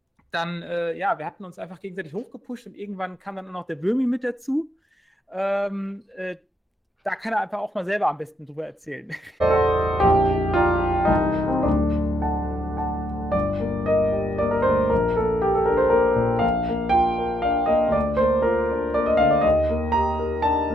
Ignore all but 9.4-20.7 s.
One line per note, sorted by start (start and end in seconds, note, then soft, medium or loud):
9.40 10.00 A0 soft
9.40 10.00 A1 medium
9.40 9.50 A4 medium
9.40 10.07 C5 loud
9.40 9.53 D5 medium
9.40 10.07 D#5 medium
9.40 9.53 F#5 soft
9.40 9.53 C6 soft
9.50 9.77 A4 medium
9.50 10.00 D5 soft
9.50 10.00 F#5 soft
9.50 10.00 C6 soft
10.00 11.06 A#0 soft
10.00 11.06 A#1 medium
10.00 10.54 G4 medium
10.54 11.08 F4 medium
10.54 11.06 D5 soft
10.54 11.06 G5 soft
10.54 11.06 A#5 soft
11.05 11.62 C1 soft
11.05 11.62 C2 medium
11.05 11.49 D#4 medium
11.05 11.60 D#5 soft
11.05 11.61 A5 soft
11.48 11.64 C4 medium
11.63 13.29 D1 soft
11.63 13.29 D2 soft
11.63 13.05 D4 medium
12.22 12.75 F#5 soft
12.22 12.75 A5 soft
12.77 13.29 F#5 soft
12.77 13.29 A5 soft
13.32 14.86 G1 soft
13.32 13.87 D5 medium
13.60 14.03 A#3 soft
13.86 14.29 A#4 soft
13.86 14.39 D#5 medium
14.12 14.54 G4 soft
14.38 14.81 A#3 soft
14.38 14.52 D5 medium
14.51 14.64 A#4 medium
14.62 14.91 D2 soft
14.62 14.89 C5 medium
14.90 16.40 A#1 soft
14.90 15.16 A#4 medium
15.16 15.58 A#3 soft
15.16 15.42 A4 medium
15.42 15.54 G4 medium
15.55 15.67 A4 medium
15.66 16.08 D4 soft
15.66 15.79 A#4 medium
15.77 15.91 C5 medium
15.90 16.32 A#3 soft
15.90 16.42 A#4 medium
16.15 16.42 A#2 soft
16.39 17.90 A#1 soft
16.39 16.92 F5 medium
16.69 17.09 A#3 soft
16.89 17.34 F4 soft
16.89 17.42 G5 medium
17.18 17.59 A#4 soft
17.42 17.85 D4 soft
17.42 17.68 F5 medium
17.66 17.94 A#3 soft
17.66 17.93 D#5 medium
17.88 19.37 D2 soft
17.92 18.19 D5 medium
18.17 18.60 A#3 soft
18.17 18.43 C5 medium
18.42 18.85 F4 soft
18.42 18.93 A#4 medium
18.71 19.10 D4 soft
18.94 19.35 A#3 soft
18.94 19.07 D5 medium
19.06 19.19 D#5 medium
19.17 19.45 D3 soft
19.17 19.31 F5 medium
19.30 19.44 D5 medium
19.41 20.74 D#2 soft
19.41 19.94 D#5 medium
19.69 20.10 A#3 soft
19.92 20.35 G4 soft
19.92 20.44 A#5 medium
20.19 20.60 A#4 soft
20.42 20.74 D4 soft
20.42 20.74 A5 medium
20.70 20.74 A#3 soft